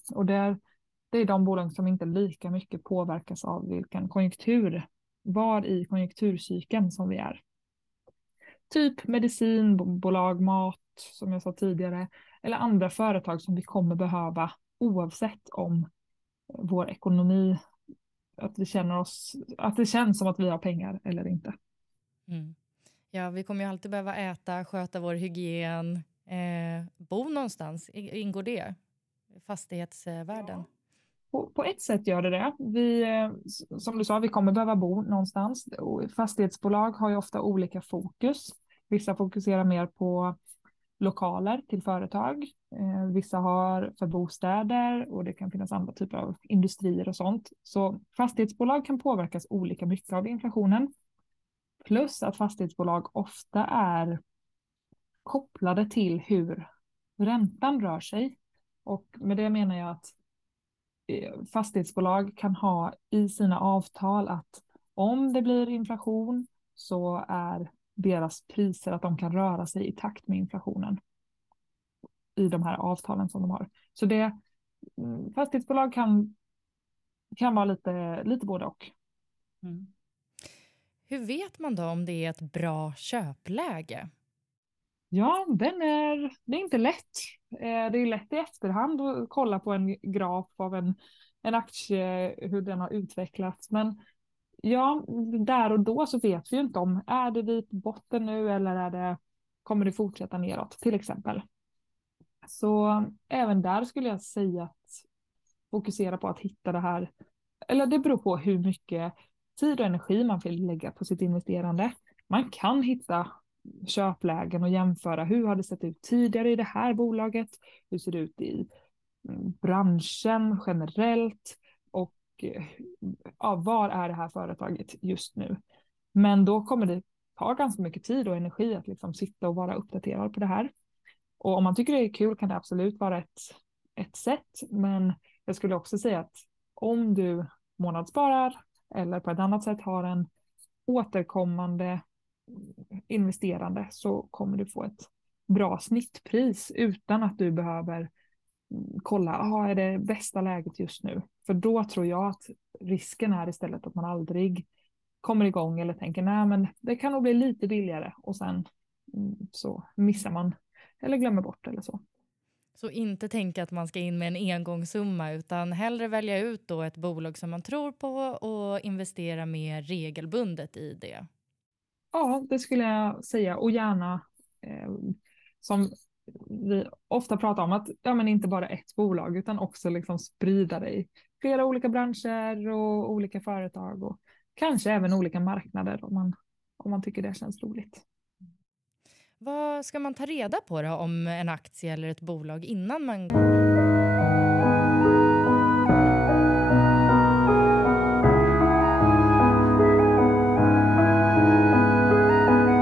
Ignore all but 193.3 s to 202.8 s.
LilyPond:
<<
  \new Staff \with { instrumentName = "Flute" } { \time 12/8 \key gis \minor \tempo 4. = 51 dis''8 e''8 fis''8 gis''8 ais''8 b''8 fis''8 gis''8 ais''4 gis''8 fis''8 | e''8 fis''16 ais''16 gis''4 e''16 gis''16 fis''8 gis''2~ gis''16 ais''16 gis''16 fis''16 | }
  \new Staff \with { instrumentName = "Cor anglais" } { \time 12/8 \key gis \minor b'2. b'4. ais'4. | gis'2~ gis'8 r8 b'2. | }
  \new Staff \with { instrumentName = "Clarinet" } { \time 12/8 \key gis \minor dis'2. dis'4. fis'4. | e'4. dis'4 r8 cis'8 e'8 dis'8 cis'4. | }
  \new Staff \with { instrumentName = "Grand piano" } { \time 12/8 \key gis \minor gis,8 dis'8 dis8 b8 gis'8 b8 b,,8 dis'8 b,8 b8 gis'8 b8 | cis,8 e'8 gis,8 b8 gis'8 b8 gis,8 e'8 gis,8 b8 gis'8 b8 | }
>>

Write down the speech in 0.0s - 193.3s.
Och det är, det är de bolag som inte lika mycket påverkas av vilken konjunktur, var i konjunkturcykeln som vi är. Typ medicinbolag, mat, som jag sa tidigare, eller andra företag som vi kommer behöva oavsett om vår ekonomi, att vi känner oss, att det känns som att vi har pengar eller inte. Mm. Ja, vi kommer ju alltid behöva äta, sköta vår hygien, eh, bo någonstans. Ingår det? Fastighetsvärden? Ja. På, på, ett sätt gör det det. Vi, eh, som du sa, vi kommer behöva bo någonstans. Fastighetsbolag har ju ofta olika fokus. Vissa fokuserar mer på lokaler till företag. Eh, vissa har för bostäder och det kan finnas andra typer av industrier och sånt. Så fastighetsbolag kan påverkas olika mycket av inflationen. Plus att fastighetsbolag ofta är kopplade till hur räntan rör sig. Och med det menar jag att eh, fastighetsbolag kan ha i sina avtal att om det blir inflation så är deras priser, att de kan röra sig i takt med inflationen i de här avtalen som de har. Så det, mm, fastighetsbolag kan, kan vara lite, lite både och. Mm. Hur vet man då om det är ett bra köpläge? Ja, den är, det är inte lätt. Eh, det är lätt i efterhand att kolla på en graf av en, en aktie, hur den har utvecklats. Men ja, där och då så vet vi ju inte om, är det vid botten nu eller är det, kommer det fortsätta neråt till exempel. Så även där skulle jag säga att fokusera på att hitta det här, eller det beror på hur mycket tid och energi man vill lägga på sitt investerande. Man kan hitta köplägen och jämföra hur har det sett ut tidigare i det här bolaget, hur ser det ut i mm, branschen generellt, ja, var är det här företaget just nu? Men då kommer det ta ganska mycket tid och energi att liksom sitta och vara uppdaterad på det här. Och om man tycker det är kul kan det absolut vara ett, ett sätt. Men jag skulle också säga att om du månadssparar eller på ett annat sätt har en återkommande investerande så kommer du få ett bra snittpris utan att du behöver kolla, aha, är det bästa läget just nu? För då tror jag att risken är istället att man aldrig kommer igång eller tänker nej men det kan nog bli lite billigare och sen mm, så missar man eller glömmer bort eller så. Så inte tänka att man ska in med en engångssumma utan hellre välja ut då ett bolag som man tror på och investera mer regelbundet i det? Ja, det skulle jag säga och gärna eh, som vi ofta pratar om att ja, men inte bara ett bolag utan också liksom sprida det i flera olika branscher och olika företag och kanske även olika marknader om man, om man tycker det känns roligt. Vad ska man ta reda på då om en aktie eller ett bolag innan man